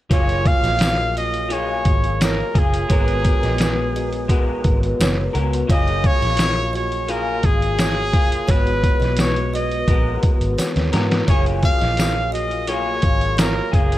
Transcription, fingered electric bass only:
0.11 F#1
0.63 A#1
1.86 G#1
2.55 F#1
2.90 G#1
3.43 A#1
4.65 G#1
5.00 F#1
5.35 C#2
5.69 F#1
6.22 A#1
7.44 G#1
8.14 F#1
8.49 G#1
9.01 B1
9.88 A#1
10.23 muted fingered electric bass stroke
10.41 G#1
10.59 muted fingered electric bass stroke
10.76 D#2
10.93 G#2
11.28 F#1
11.82 A#1
13.03 G#1
13.73 F#1

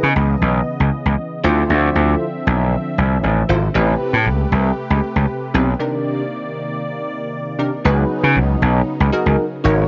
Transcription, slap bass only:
0.03 C#3
0.16 C#2
0.41 B1
0.80 C#2
1.06 C#2
1.44 D2
1.70 D2
1.95 D2
2.47 B1
2.98 C2
3.23 A1
3.49 G#1
3.75 A1
4.13 A2
4.26 C#2
4.52 C2
4.90 C#2
5.16 C#2
5.54 B1
7.85 C#2
8.23 C#3
8.36 C#2
8.62 B1
9.00 C#2
9.26 C#2
9.65 G#1

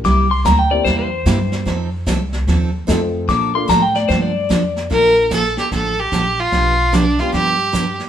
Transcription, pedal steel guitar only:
0.05 D6
0.31 C6
0.46 A#5
0.59 G5
0.71 D5
0.85 C5
0.99 C5
3.29 D6
3.55 C6
3.70 A#5
3.82 G5
3.96 D5
4.09 C5
4.22 D5

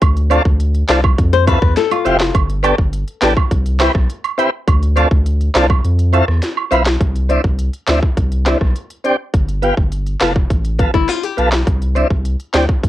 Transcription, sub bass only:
0.02 D2
0.45 D2
0.89 C2
1.18 F2
1.62 E2
2.06 F1
2.35 G1
2.78 G1
3.22 A1
3.51 C2
3.95 B1
4.68 D2
5.11 D2
5.55 C2
5.84 F2
6.28 E2
6.72 B1
7.01 C2
7.44 C2
7.88 D2
8.17 C2
8.61 B1
9.34 G1
9.77 G1
10.21 F1
10.50 A1
10.94 G1
11.38 B1
11.67 C2
12.10 C2
12.54 D2
12.84 C2

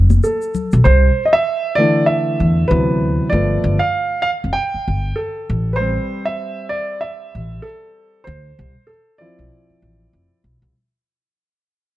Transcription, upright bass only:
Already playing: F1
0.73 B1
0.85 C2
2.40 E2
2.71 D2
3.32 G1
3.64 G1
4.44 F1
4.74 muted upright bass stroke
4.88 G1
5.50 A1
7.35 A1
8.27 D2
8.59 C2
9.39 B1
9.70 muted upright bass stroke
9.82 A1
10.13 F1
10.44 B1
10.62 C2

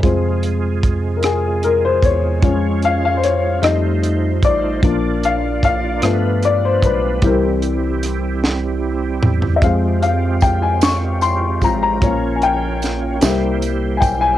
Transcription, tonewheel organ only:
0.03 C3 G#3 F4 G#4
2.40 C#4 F4 C#5
3.62 A3 D#4 F4 C5
4.83 A#3 D4 D5
6.02 G3 B4
7.22 G3 C4 E4 G4
9.60 G#3 F4
12.00 A#3 C#4 C#5
13.20 E4 G4 C5

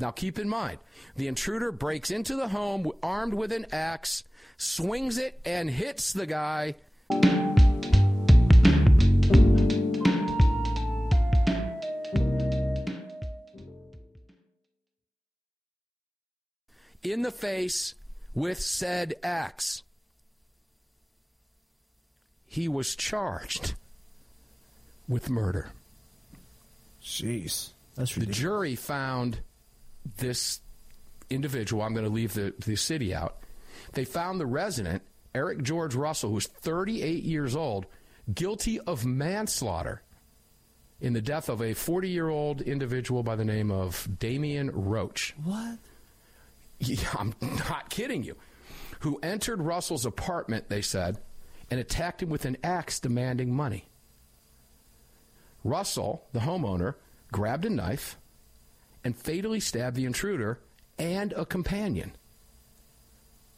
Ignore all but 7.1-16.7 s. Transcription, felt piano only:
Already playing: G3 A#3 D4 F4 G4
9.30 D3 G3 A#3
9.36 A3 F4
12.12 G3 A#3 C4
12.18 D#4 A#4
13.53 G3 C4 D#4
13.59 F4 G#4
13.68 A4

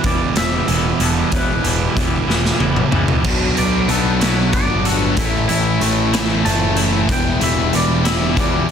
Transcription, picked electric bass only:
0.04 E1
0.37 E1
0.68 E1
0.99 E1
1.33 E1
1.64 E1
1.97 E1
2.28 E1
2.60 E1
2.92 C#2
3.25 B1
3.57 B1
3.89 B1
4.54 G1
5.17 A1
5.50 A1
5.81 A1
6.46 F#1
7.10 E1
7.42 E1
7.74 E1
8.37 E2

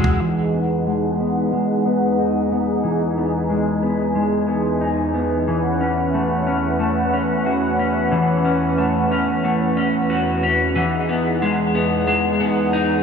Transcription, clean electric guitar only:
Already playing: E3 G#3 D#4 F#4
0.21 E3
0.54 B3
0.87 G#3
1.20 B3
1.53 G#3
1.86 B3
2.19 D#4
2.52 B3
2.84 E3
3.18 B3
3.50 G#3
3.83 B3
4.15 G#3
4.48 B3
4.81 D#4
5.14 B3
5.48 E3
5.81 C#4
6.14 A3
6.47 C#4
6.80 A3
7.14 C#4
7.46 F#4
7.79 C#4
8.12 E3
8.45 C#4
8.78 A3
9.12 C#4
9.44 A3
9.77 C#4
10.10 F#4
10.43 C#4
10.75 E3
11.09 B3
11.42 G#3
11.75 B3
12.07 G#3
12.40 B3
12.73 D#4

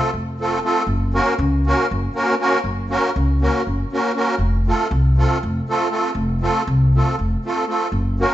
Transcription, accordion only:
Already playing: C4 F4 A4
0.40 A3 C4 F4 A4
0.63 A3 C4 F4 A4
1.14 A#3 C#4 F#4 A#4
1.67 A#3 C#4 F#4 A#4
2.14 A#3 C#4 F#4 A#4
2.40 A#3 C#4 F#4 A#4
2.90 A#3 C#4 F#4 A#4
3.41 A#3 C#4 F#4 A#4
3.92 A#3 C#4 F#4 A#4
4.15 A#3 C#4 F#4 A#4
4.67 A3 C4 F4 A4
5.16 A3 C4 F4 A4
5.69 A3 C4 F4 A4
5.90 A3 C4 F4 A4
6.41 A3 C4 F4 A4
6.95 A3 C4 F4 A4
7.45 A3 C4 F4 A4
7.67 A3 C4 F4 A4
8.20 A#3 C#4 F#4 A#4

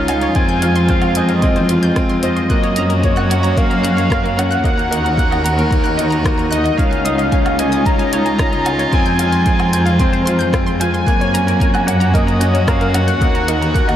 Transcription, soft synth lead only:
Already playing: F5
0.36 G#5
0.90 F5
1.17 D#5
2.23 D#5
3.04 C#5
3.58 F5
4.39 F#5
6.51 D#5
6.77 F5
7.59 G#5
7.86 A#5
8.93 G#5
10.01 C5
10.80 G#5
11.86 F#5
12.14 D#5
12.68 F5
12.94 F#5

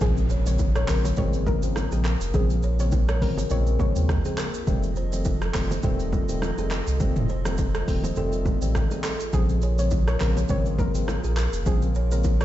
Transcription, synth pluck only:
0.02 G#4
0.47 C#5
0.76 C#5
0.89 A#4
1.18 C#5
1.47 A#4
2.35 G#4
2.80 C#5
3.09 C#5
3.22 A#4
3.51 C#5
3.80 C#5
9.34 G#4
9.79 C#5
10.08 C#5
10.21 A#4
10.50 C#5
10.79 A#4
11.67 G#4
12.12 A#4
12.41 C#5

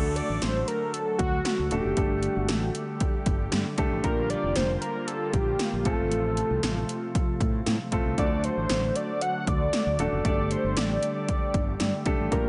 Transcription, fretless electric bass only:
Already playing: D2
0.29 A1
0.42 A1
1.20 D2
1.59 D2
1.72 D#1
1.85 F#1
1.97 G1
2.36 G1
2.49 A1
3.26 G1
3.53 G2
3.78 C2
3.91 A1
4.04 A#1
4.43 F1
4.56 F1
5.34 A#1
5.73 A#1
5.86 A1
5.99 G1
6.11 A1
6.50 C2
6.63 A1
7.41 A2
7.66 A2
7.92 A1
8.05 C2
8.18 D2
8.57 A1
8.70 A1
9.47 D2
9.86 D2
9.99 D#1
10.12 F#1
10.25 G1
10.64 G1
10.77 A1
11.54 G1
11.80 G2
12.06 C2
12.19 A1
12.32 A#1

